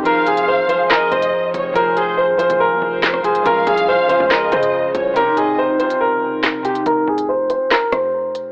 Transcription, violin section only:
\new Staff \with { instrumentName = "Violin section" } { \time 4/4 \key f \minor \tempo 4 = 141 f''2 ees''4. des''8 | r8 c''8 r4. c''4. | f''2 ees''4. des''8 | r8 ees''8 r2. |
r1 | }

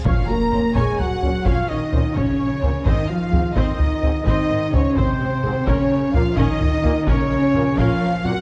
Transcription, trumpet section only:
\new Staff \with { instrumentName = "Trumpet section" } { \time 12/8 \key bes \minor \tempo 4. = 85 f''8 bes''4 aes''8 ges''4 f''8 ees''4 des''4. | ees''8 f''4 ees''4. ees''4 des''8 c''4. | des''4 f''8 ees''4. des''4. f''4 ges''8 | }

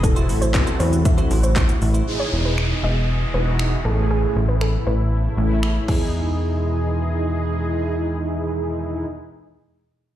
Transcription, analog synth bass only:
\new Staff \with { instrumentName = "Analog synth bass" } { \clef bass \time 4/4 \key e \major \tempo 4 = 118 e,,8 a,,4 e,4 a,,4 a,,8 | r8 e,,4 e,,4 e,,4 a,,8~ | a,,8 a,,4 a,,4 a,,4 e,8~ | e,1~ |
e,1 | }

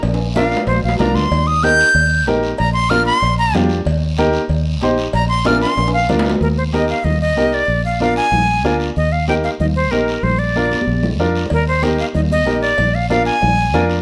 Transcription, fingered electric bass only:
\new Staff \with { instrumentName = "Fingered electric bass" } { \clef bass \time 4/4 \key ees \major \tempo 4 = 188 bes,,2 bes,,8 bes,,8 c,8 d,8 | ees,2 ees,4 bes,,4 | bes,,2 bes,,4 f,4 | ees,2 ees,4 bes,,4 |
bes,,2 bes,,4 d,4 | ees,2 ees,4 c,4 | bes,,2 bes,,4 d,4 | ees,2 ees,4 bes,,4 |
bes,,2 bes,,4 f,4 | ees,2 ees,4 bes,,4 | bes,,2 bes,,4 f,4 | }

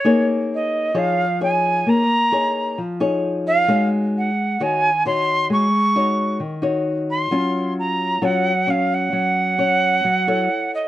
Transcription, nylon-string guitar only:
\new Staff \with { instrumentName = "Nylon-string guitar" } { \time 4/4 \key bes \minor \tempo 4 = 132 << { <ees' aes' des''>2 <ees' aes' des''>8 r8 <ees' aes' des''>4~ | <ees' aes' des''>8 r8 <ees' aes' des''>4 r8 <ees' aes' des''>4. | <ees' ges' des''>4. r8 <ees' ges' des''>8 r8 <ees' ges' des''>4~ | <ees' ges' des''>8 r8 <ees' ges' des''>4 r8 <ees' ges' des''>4. |
<des' f' des''>2 <des' f' des''>8 r8 <des' des''>4~ | <des' des''>4 <des' des''>4 r8 <e' a' des''>4. | } \\ { bes2 f2 | bes2 f2 | aes2 ees2 | aes2 ees2 |
ges2 ges2 | ges2 ges4 r4 | } >> }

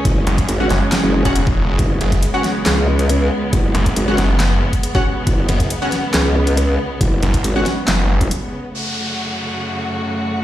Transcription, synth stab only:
\new Staff \with { instrumentName = "Synth stab" } { \time 4/4 \key fis \minor \tempo 4 = 138 r4 r16 <cis' fis' fis''>16 r4 r16 <cis' fis' fis''>16 r4 | r4 r16 <cis' fis' fis''>16 r2 r8 | r4 r16 <cis' fis' fis''>16 r4. r16 <cis' fis' fis''>16 r8 | r4 r16 <cis' fis' fis''>16 r2 r8 |
r4 r16 <cis' fis' fis''>16 r2 r8 | r1 | }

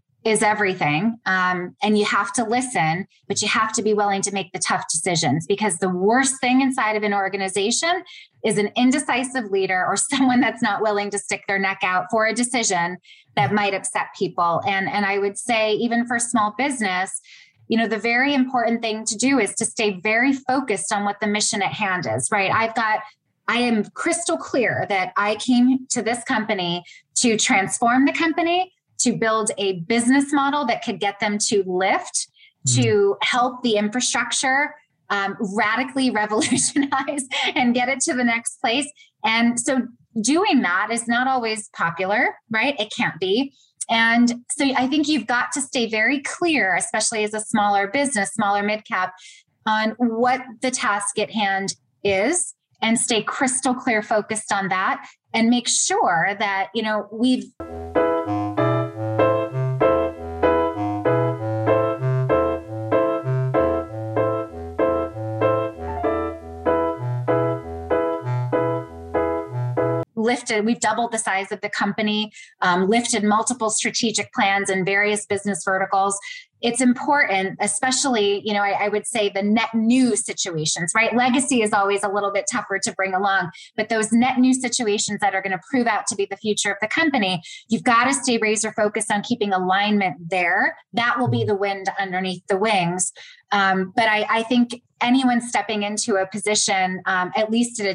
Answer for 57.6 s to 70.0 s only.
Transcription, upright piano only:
\new Staff \with { instrumentName = "Upright piano" } { \time 4/4 \key a \minor \tempo 4 = 193 << { r1 | r1 | r1 | r1 |
r1 | r1 | r2 r8 a''16 f''16 e''4 | r1 |
r1 | r1 | } \\ { r4 <e' gis' b'>8 r4. <e' gis' d''>8 r8 | r4 <e' a' c''>8 r4. <e' a' c''>8 r8 | r4 <e' gis' b'>8 r4. <e' gis' b'>8 r8 | r4 <e' a' c''>8 r4. <e' a' c''>8 r8 |
r4 <e' a' c''>8 r4. <e' a' c''>8 r8 | r4 <e' a' c''>8 r4. <e' a' c''>8 r8 | r4 <e' a' c''>8 r4. <e' a' d''>8 r8 | r4 <e' gis' b'>8 r4. <e' gis' b'>8 r8 |
r4 <e' gis' b'>8 r4. <e' gis' b'>8 r8 | r4 <e' gis' b'>8 r4. <e' gis' b'>8 r8 | } >> }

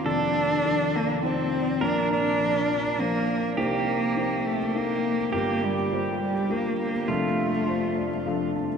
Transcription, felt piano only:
<<
  \new Staff \with { instrumentName = "Felt piano" } { \time 3/4 \key f \mixolydian \tempo 4 = 102 <ees f a'>8 r8 <f ees' a'>8 r8 <f ees' c''>8 r8 | <f d' bes'>8 r8 <f d' bes'>8 r8 <f d' c''>8 r8 | <bes ees' c''>8 r8 <bes ees' c''>8 r8 <bes ees' a'>8 r8 | <g f' bes'>8 r8 <g f' c''>8 r8 <g f' bes'>8 r8 |
<f d' a'>8 r8 <f d' c''>8 d''8 <f d' a' f''>8 a''8 | }
  \new Staff \with { instrumentName = "Felt piano" } { \clef bass \time 3/4 \key f \mixolydian <f,, f,>2. | <bes,, bes,>2. | <c, c>2. | <g,, g,>2. |
<f,, f,>2. | }
>>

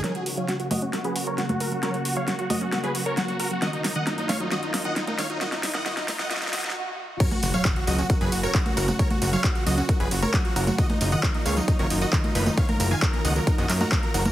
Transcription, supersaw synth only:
\new Staff \with { instrumentName = "Supersaw synth" } { \time 4/4 \key fis \major \tempo 4 = 134 <ais' cis''>16 fis'16 fis'16 <cis'' eis''>16 fis'16 fis'16 <fis' dis''>16 fis'16 fis'16 <gis' b'>16 fis'16 <ais' cis''>16 fis'16 fis'16 <fis' ais'>16 fis'16 | <ais' cis''>16 fis'16 fis'16 <cis'' eis''>16 fis'16 fis'16 <fis' dis''>16 fis'16 fis'16 <gis' b'>16 fis'16 <ais' cis''>16 fis'16 fis'16 <fis' ais'>16 fis'16 | <fis' dis''>16 dis'16 dis'16 <dis'' fis''>16 dis'16 dis'16 <cis'' eis''>16 dis'16 <fis' dis''>16 dis'16 dis'16 <dis'' fis''>16 dis'16 dis'16 <cis'' eis''>16 dis'16 | <fis' dis''>16 dis'16 dis'16 <dis'' fis''>16 <fis' dis''>16 dis'16 dis'16 <dis'' fis''>16 <fis' dis''>16 dis'16 <fis' dis''>16 dis'16 r4 |
<ais' cis''>16 fis'16 fis'16 <cis'' eis''>16 fis'16 fis'16 <fis' dis''>16 fis'16 fis'16 <gis' b'>16 fis'16 <ais' cis''>16 fis'16 fis'16 <fis' ais'>16 fis'16 | <ais' cis''>16 fis'16 fis'16 <cis'' eis''>16 fis'16 fis'16 <fis' dis''>16 fis'16 fis'16 <gis' b'>16 fis'16 <ais' cis''>16 fis'16 fis'16 <fis' ais'>16 fis'16 | <fis' dis''>16 dis'16 dis'16 <dis'' fis''>16 dis'16 dis'16 <cis'' eis''>16 dis'16 dis'16 <ais' cis''>16 dis'16 <fis' dis''>16 dis'16 dis'16 <dis' b'>16 dis'16 | <cis'' eis''>16 ais'16 ais'16 <eis'' gis''>16 ais'16 ais'16 <dis'' fis''>16 ais'16 ais'16 <fis' dis''>16 ais'16 <fis' ais'>16 ais'16 ais'16 <fis' ais'>16 ais'16 | }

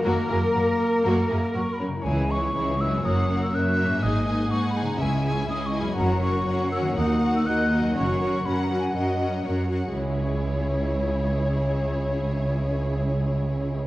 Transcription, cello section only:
\new Staff \with { instrumentName = "Cello section" } { \clef bass \time 4/4 \key cis \dorian \tempo 4 = 121 ais'2.~ ais'8 r8 | cis,4 cis,4 fis,4 fis,4 | gis,4 gis,4 cis,4 cis,4 | fis,4 fis,4 dis,4 dis,4 |
fis,4 fis,4 fis,4 fis,4 | cis,1~ | cis,1 | }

